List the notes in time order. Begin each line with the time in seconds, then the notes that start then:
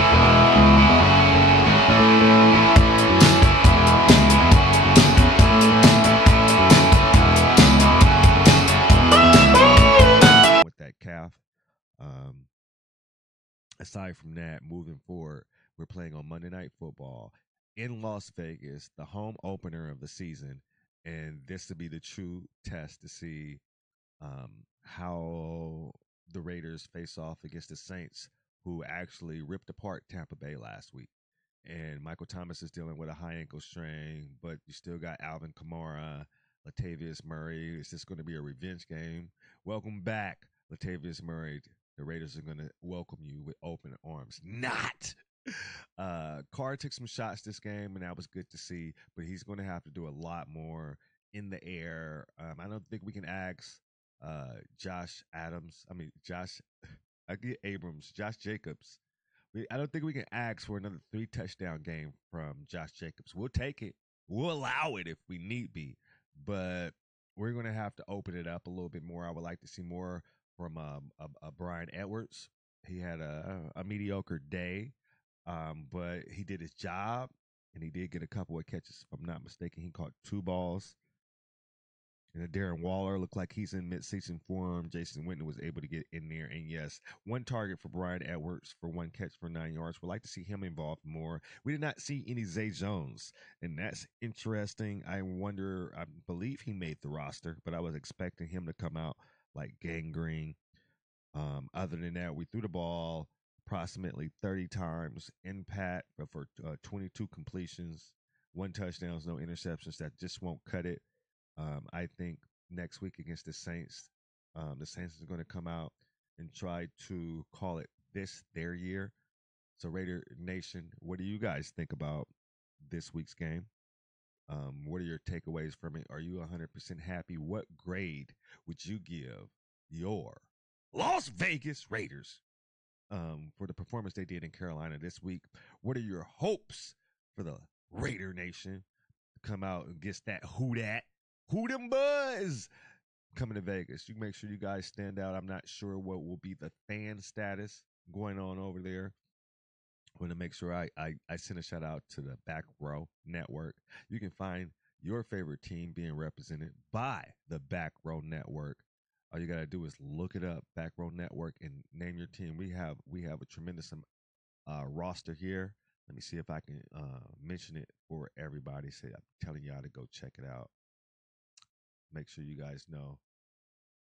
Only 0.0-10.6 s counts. Already playing: A2 E3 A3 C#4 E4
0.12 E1 E2 B2 E3 G#3 B3 E4
0.23 E1
0.56 C#2
0.77 E2 B2 E3 G#3 B3 E4
0.89 E2
0.99 F#1 F#2 C#3 F#3 A3 C#4 F#4
1.33 F#1
1.65 G#1 C#3 F#3 A3 C#4 F#4
1.69 F#2
1.87 A1 A2 E3 A3 C#4 E4
1.99 A2
2.21 A2
2.53 A1 A2 E3 A3 C#4 E4
2.75 A1 A2 E3 A3 C#4 E4, kick, closed hi-hat
2.98 closed hi-hat
3.10 F#2
3.20 snare, closed hi-hat, tambourine
3.41 F#1 A2 E3 A3 C#4 E4, kick, closed hi-hat
3.63 E1 E2 B2 E3 G#3 B3 E4, kick, closed hi-hat
3.75 E1
3.87 closed hi-hat
4.08 C#2, snare, closed hi-hat, tambourine
4.29 E2 B2 E3 G#3 B3 E4, closed hi-hat
4.41 E2
4.51 F#1 F#2 C#3 F#3 A3 C#4 F#4, kick, closed hi-hat
4.73 closed hi-hat
4.84 F#1
4.96 snare, closed hi-hat, tambourine
5.16 E2 C#3 F#3 A3 C#4 F#4, kick, closed hi-hat
5.20 F#2
5.38 A1 A2 E3 A3 C#4, kick, closed hi-hat
5.42 E4
5.50 A2
5.61 closed hi-hat
5.71 A2
5.83 snare, closed hi-hat, tambourine
6.04 A1 E3 A3 C#4 E4, closed hi-hat
6.08 A2
6.26 A1 A2 E3 A3 C#4 E4, kick, closed hi-hat
6.48 closed hi-hat
6.58 F#2
6.70 snare, closed hi-hat, tambourine
6.92 F#1 A2 E3 A3 C#4 E4, kick, closed hi-hat
7.13 E1 E2 B2 E3 G#3 B3, kick, closed hi-hat
7.17 E4
7.24 E1
7.36 closed hi-hat
7.57 C#2, snare, closed hi-hat, tambourine
7.78 E2 B2 E3 G#3 B3 E4, closed hi-hat
7.91 E1
8.01 F#1 F#2 C#3 F#3 A3, kick, closed hi-hat
8.05 C#4 F#4
8.23 kick, closed hi-hat
8.35 F#1
8.46 snare, closed hi-hat, tambourine
8.67 F#1 F#2 C#3 F#3 A3 C#4 F#4, closed hi-hat
8.89 E1 E2 B2 E3 G#3 B3 E4, kick, closed hi-hat
9.02 E2
9.12 E5, closed hi-hat
9.23 E2
9.33 C#2, snare, closed hi-hat, tambourine
9.55 B1 E2 B2 E3 G#3 B3 E4 C#5, closed hi-hat
9.76 A1 A2 E3 A3 C#4, kick, closed hi-hat
9.80 E4
9.99 A1 B4, kick, closed hi-hat
10.21 A1 F#5, snare, closed hi-hat, tambourine
10.43 E5, closed hi-hat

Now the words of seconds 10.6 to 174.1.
with that calf. Um, aside from that, moving forward, we're playing on Monday Night Football in Las Vegas, the home opener of the season, and this to be the true test to see um, how the Raiders face off against the Saints, who actually ripped apart Tampa Bay last week. And Michael Thomas is dealing with a high ankle strain, but you still got Alvin Kamara, Latavius Murray. Is this going to be a revenge game? Welcome back, Latavius Murray. The Raiders are going to welcome you with open arms. Not uh, Carr took some shots this game, and that was good to see. But he's going to have to do a lot more in the air. Um, I don't think we can ask uh, Josh Adams. I mean, Josh. I get Abrams, Josh Jacobs. I don't think we can ask for another three touchdown game from Josh Jacobs. We'll take it. We'll allow it if we need be, but we're going to have to open it up a little bit more. I would like to see more from um, Bryan Edwards. He had a, a mediocre day um, but he did his job and he did get a couple of catches, if I'm not mistaken. He caught two balls. And Darren Waller looked like he's in mid-season form. Jason Witten was able to get in there, and yes, one target for Bryan Edwards for one catch for nine yards. We'd like to see him involved more. We did not see any Zay Jones, and that's interesting. I wonder. I believe he made the roster, but I was expecting him to come out like gangrene. Um, other than that, we threw the ball approximately 30 times in Pat for uh, 22 completions, one touchdowns, no interceptions. That just won't cut it. Um, I think next week against the Saints, um, the Saints are going to come out and try to call it this their year. So Raider Nation, what do you guys think about this week's game? Um, what are your takeaways from it? Are you 100% happy? What grade would you give your Las Vegas Raiders? Um, for the performance they did in Carolina this week. What are your hopes for the Raider Nation to come out and get that who that who them buzz coming to Vegas? You make sure you guys stand out. I'm not sure what will be the fan status going on over there. Want to make sure I, I I send a shout out to the Back Row Network. You can find your favorite team being represented by the Back Row Network. All you gotta do is look it up, Back Row Network, and name your team. We have we have a tremendous uh, roster here. Let me see if I can uh, mention it for everybody. Say I'm telling y'all to go check it out. Make sure you guys know